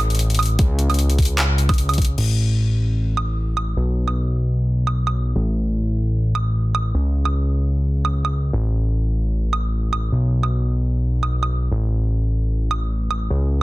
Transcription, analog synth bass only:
Already playing: A1
0.59 C#2
2.18 A1
3.77 B1
5.36 A1
6.95 C#2
8.53 A1
10.12 B1
11.71 A1
13.30 C#2

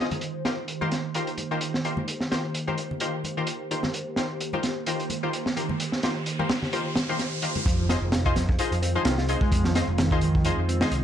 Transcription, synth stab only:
0.45 D#3 F4 G4 A#4 C5
0.81 D#3 F4 G4 A#4 C5
1.15 D#3 F4 G4 A#4 C5
1.51 D#3 F4 G4 A#4 C5
1.85 D#3 F4 G4 A#4 C5
2.31 D#3 F4 G4 A#4 C5
2.67 D#3 F4 G4 A#4 C5
3.01 D#3 F4 G4 A#4 C5
3.37 D#3 F4 G4 A#4 C5
3.71 D#3 F4 G4 A#4 C5
4.17 D#3 F4 G4 A#4 C5
4.53 D#3 F4 G4 A#4 C5
4.87 D#3 F4 G4 A#4 C5
5.23 D#3 F4 G4 A#4 C5
5.56 D#3 F4 G4 A#4 C5
6.03 D#3 F4 G4 A#4 C5
6.39 D#3 F4 G4 A#4 C5
6.73 D#3 F4 G4 A#4 C5
7.09 D#3 F4 G4 A#4 C5
7.43 D#3 F4 G4 A#4 C5
7.89 D#4 F4 G#4 C5
8.25 D#4 F4 G#4 C5
8.59 D#4 F4 G#4 C5
8.95 D#4 F4 G#4 C5
9.29 D#4 F4 G#4 C5
9.75 D#4 F4 G#4 C5
10.12 D#4 F4 G#4 C5
10.45 D#4 F4 G#4 C5
10.81 D#4 F4 G#4 C5

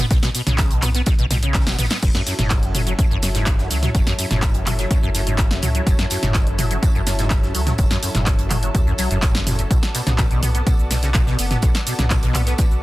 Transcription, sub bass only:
0.11 B1
0.47 B1
1.19 B1
1.67 F#1
1.79 A1
2.03 F#1
2.39 F#1
3.11 F#1
3.71 C#2
3.95 F#1
4.31 F#1
5.03 F#1
5.63 C#2
5.87 F#1
6.23 F#1
6.95 F#1
7.55 C#2
7.79 F#1
8.15 F#1
8.75 C#2
8.99 B1
9.11 F#1
9.71 B1
10.07 B1
10.79 B1
11.39 F#1
11.63 B1
11.99 B1
12.71 B1

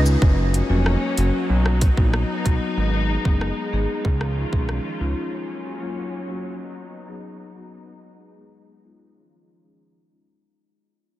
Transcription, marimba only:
0.53 C#4 F#4
0.69 F#3 A#3 C#4 F#4
1.17 F#3 A#3 C#4 F#4
1.81 D#4 F#4
1.97 F#3 B3 D#4 F#4
2.45 F#3 B3 D#4 F#4
3.09 D#4 G#4
3.25 G#3 B3 D#4 G#4
3.73 G#3 B3 D#4 G#4
4.37 D#4 F4
4.52 G#3 C#4 D#4 G#4
5.00 G#3 C#4 D#4 F4
5.64 C#4 F#4
5.80 F#3 A#3 C#4 F4
6.28 F#3 A#3 C#4 F#4
6.92 D#4 F#4
7.08 F#3 B3 D#4 G#4
7.56 F#3 B3 D#4 F#4
8.19 D#4 G#4
8.36 G#3 B3 D#4 G#4
8.84 G#3 B3 D#4 F4
9.47 D#4 F4
9.63 G#3 C#4 D#4 G#4
10.11 G#3 C#4 D#4 F4

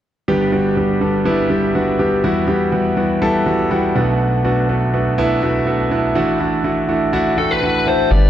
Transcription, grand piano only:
0.28 G1 G2 G3 B3 D4 G4
0.52 G3 B3 D4 F#4
0.77 G3 B3 D4 G4
1.01 G3 B3 D4 A4
1.25 G3 B3 D4 E4
1.50 G3 B3 D4 G4
1.75 G3 B3 D4 F#4
1.99 G3 B3 D4 G4
2.24 E2 E3 G3 B3 E4 F#4
2.48 G3 B3 E4 G4
2.72 G3 B3 E4 F#4
2.97 G3 B3 E4 F#4
3.22 G3 B3 E4 A4
3.46 G3 B3 E4 F#4
3.71 G3 B3 E4 F#4 G5
3.95 B1 B2 A3 B3 D4 F#4
4.04 F#5
4.44 A3 B3 D4 F#4
4.69 A3 B3 D4 F#4
4.93 A3 B3 D4 F#4
5.18 A3 B3 D4 E4
5.42 A3 B3 D4 F#4
5.66 A3 B3 D4 F#4
5.91 A3 B3 D4 E4
6.15 A1 A2 A3 D4 E4 F#4
6.40 A3 D4 E4 F#4
6.64 A3 D4 E4 F#4
6.89 A3 D4 E4 F#4
7.13 A3 D4 E4 F#4
7.38 A3 D4 E4 F#4 G5
7.62 A3 D4 E4 F#4 F#5
7.86 A3 D4 E4 A4 E5
8.11 G2 G3 B3 D4 G4

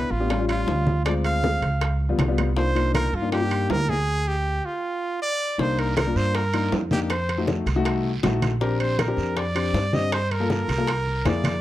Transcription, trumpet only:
Already playing: B4
0.11 F4
0.49 F4
1.05 D5
1.25 F5
2.57 C5
2.95 A#4
3.15 F4
3.33 G4
3.71 A#4
3.89 G#4
4.28 G4
4.65 F4
5.22 D5
5.60 C5
5.79 A#4
5.97 A#4
6.17 C5
6.35 A#4
6.92 G4
7.10 C5
8.61 A#4
8.80 C5
8.99 A#4
9.37 D5
9.94 D#5
10.13 C5
10.31 A#4
10.51 A#4
11.27 D5

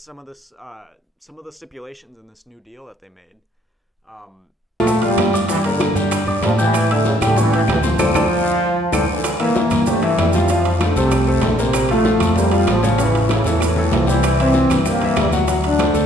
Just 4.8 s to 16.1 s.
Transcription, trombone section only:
Already playing: A3
5.05 G3
5.50 E3
5.66 D3
6.45 F3
6.60 E3
6.92 D3
7.08 C#3
7.24 D3
7.39 E3
7.55 E3
7.71 E3
7.87 F3
8.96 E3 F3
9.11 D3 E3
9.40 A#3
9.87 A3
10.18 G3
10.51 F3
10.82 D3
10.97 C3
11.44 D3
11.60 C3
11.91 A3
12.38 G3
12.70 F3
13.01 E3
13.32 C#3
13.48 A2
13.95 F3
14.10 E3
14.41 C4
14.88 A#3
15.20 G3
15.66 D4

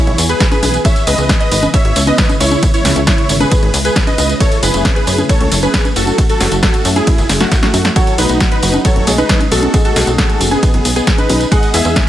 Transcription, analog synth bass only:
0.07 B1
0.18 E2
0.63 B1
1.07 C#2
1.18 C#2
1.52 G#1
1.85 G#1
1.96 C#2
2.40 C#2
2.85 C#2
2.96 C#2
3.29 G#1
3.63 G#1
3.74 C#2
4.18 C#2
4.63 F#1
4.74 F#1
5.07 F#2
5.41 C#2
5.52 F#1
5.96 F#1
6.40 F#1
6.52 F#1
6.85 F#2
7.18 F#1
7.29 F#1
7.74 F#2
8.18 B1
8.29 B1
8.63 F#1
8.96 F#1
9.07 B1
9.51 B1
9.96 B1
10.07 B1
10.41 F#1
10.74 F#1
10.85 B1
11.30 B1
11.74 E2
11.85 E2

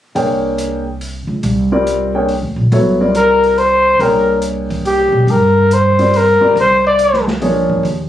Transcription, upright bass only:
0.15 C2
1.27 C#2
1.43 C2
2.42 D2
2.56 A#1
2.72 C2
3.99 C2
5.12 B1
5.27 G2
6.40 muted upright bass stroke
6.56 C2
7.83 D#2

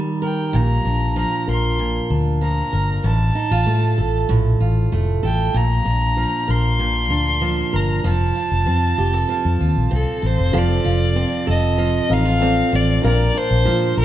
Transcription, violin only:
0.24 G5
0.55 A#5
1.18 A#5
1.50 C6
2.43 A#5
3.06 A5
5.25 G5
5.57 A#5
6.50 C6
7.76 A#5
8.07 A5
9.95 A4
10.26 C5
10.58 D5
11.50 D#5
12.13 F5
12.75 D5
13.06 D5
13.37 C5
13.99 A#4

